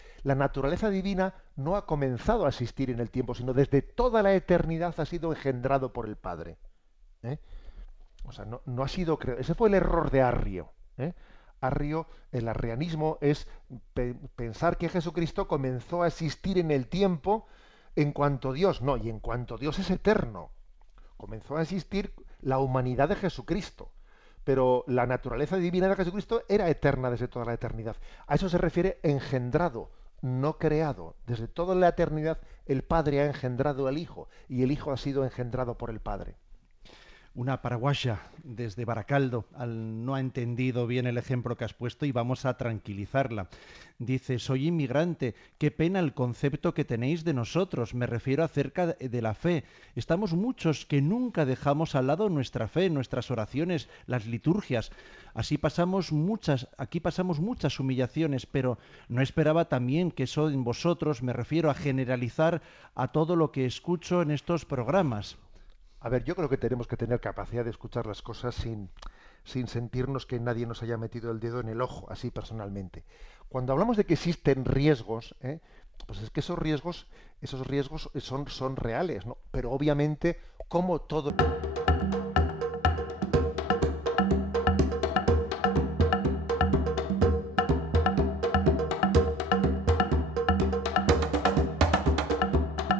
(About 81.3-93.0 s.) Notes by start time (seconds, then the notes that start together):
81.39 bombo rim, bombo low, cowbell, djembe slap, high conga, djembe bass, low conga
81.52 bombo rim, djembe slap
81.63 djembe tone
81.76 cowbell, djembe slap
81.88 bombo rim, bombo low, djembe bass, low conga
82.00 bombo rim, djembe tone, high conga
82.12 bombo rim, cowbell, djembe slap
82.36 bombo rim, bombo low, djembe bass, low conga
82.49 bombo rim, djembe tone
82.61 cowbell
82.74 bombo rim, high conga
82.85 bombo rim, bombo low, djembe bass, low conga
82.98 cowbell, high conga, djembe bass
83.10 djembe slap
83.22 bombo rim, djembe slap, high conga
83.33 bombo rim, bombo low, cowbell, djembe tone, djembe bass, low conga
83.47 high conga
83.58 djembe slap
83.70 bombo rim, cowbell, high conga
83.82 djembe tone, djembe bass, low conga
84.06 cowbell, djembe slap
84.18 bombo rim, high conga
84.31 djembe tone, low conga, djembe bass
84.54 cowbell, djembe slap
84.67 bombo rim, bombo low, high conga
84.79 djembe slap, high conga, djembe tone, low conga, djembe bass
84.92 cowbell
85.03 bombo rim, djembe slap, high conga
85.16 bombo rim, high conga
85.28 bombo rim, bombo low, cowbell, djembe tone, low conga, djembe bass
85.41 high conga
85.52 djembe slap
85.64 bombo rim, cowbell, high conga
85.76 djembe tone, djembe bass, low conga
86.00 bombo low, cowbell, djembe slap
86.13 bombo rim, high conga
86.25 djembe tone, low conga, djembe bass
86.49 cowbell, djembe slap
86.61 bombo rim, bombo low, high conga
86.73 djembe slap, high conga, djembe tone, low conga, djembe bass
86.86 cowbell
86.97 bombo rim, djembe slap, high conga
87.10 high conga
87.21 bombo rim, bombo low, cowbell, djembe tone, low conga, djembe bass
87.34 high conga
87.58 bombo rim, cowbell, high conga
87.69 djembe tone, low conga, djembe bass
87.94 bombo low, cowbell, djembe slap
88.06 bombo rim, high conga
88.18 djembe tone, low conga, djembe bass
88.43 cowbell, djembe slap
88.54 bombo rim, bombo low, high conga
88.66 djembe slap, high conga, djembe tone, low conga, djembe bass
88.79 cowbell
88.90 bombo rim, djembe slap, high conga
89.03 bombo rim, high conga
89.15 bombo low, cowbell, high conga, djembe tone, low conga, djembe bass
89.28 bombo rim
89.40 bombo rim, djembe slap
89.52 bombo rim, cowbell, high conga
89.64 bombo rim, djembe tone, low conga, djembe bass
89.77 djembe slap
89.87 bombo low, cowbell, djembe slap
90.00 bombo rim, high conga
90.12 djembe tone, low conga, djembe bass
90.36 cowbell, high conga
90.48 bombo rim, bombo low, high conga
90.60 djembe tone, low conga, djembe bass
90.73 bombo rim, cowbell
90.86 djembe slap
90.96 bombo rim, djembe slap, high conga
91.08 bombo rim, bombo low, cowbell, djembe slap, djembe tone, low conga, djembe bass
91.21 djembe slap, high conga
91.33 djembe slap, djembe tone
91.45 bombo rim, cowbell, djembe slap, high conga
91.57 djembe tone, low conga, djembe bass
91.81 bombo low, djembe slap
91.82 djembe slap
91.93 bombo rim, djembe slap, high conga
92.06 djembe tone, low conga, djembe bass
92.18 djembe slap
92.30 cowbell, djembe slap, djembe tone
92.42 bombo rim, high conga
92.53 djembe slap, high conga, djembe tone, low conga, djembe bass
92.78 bombo rim, djembe slap, high conga
92.90 bombo rim, high conga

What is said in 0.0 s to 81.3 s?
la naturaleza divina no ha comenzado a existir en el tiempo, sino desde toda la eternidad ha sido engendrado por el Padre. O sea, no, no, ha sido creado. Ese fue el error de Arrio. ¿eh? El arrianismo es pensar que Jesucristo comenzó a existir en el tiempo en cuanto Dios, no, y en cuanto Dios es eterno. Comenzó a existir la humanidad de Jesucristo, pero la naturaleza divina de Jesucristo era eterna desde toda la eternidad. A eso se refiere engendrado, no creado. Desde toda la eternidad el Padre ha engendrado al Hijo y el Hijo ha sido engendrado por el Padre una paraguaya desde Baracaldo al, no ha entendido bien el ejemplo que has puesto y vamos a tranquilizarla. Dice, soy inmigrante, qué pena el concepto que tenéis de nosotros, me refiero acerca de la fe. Estamos muchos que nunca dejamos al lado nuestra fe, nuestras oraciones, las liturgias. Así pasamos muchas, aquí pasamos muchas humillaciones, pero no esperaba también que eso en vosotros, me refiero a generalizar a todo lo que escucho en estos programas. A ver, yo creo que tenemos que tener capacidad de escuchar las cosas sin, sin sentirnos que nadie nos haya metido el dedo en el ojo, así personalmente. Cuando hablamos de que existen riesgos, ¿eh? pues es que esos riesgos, esos riesgos son, son reales, ¿no? Pero obviamente, ¿cómo todo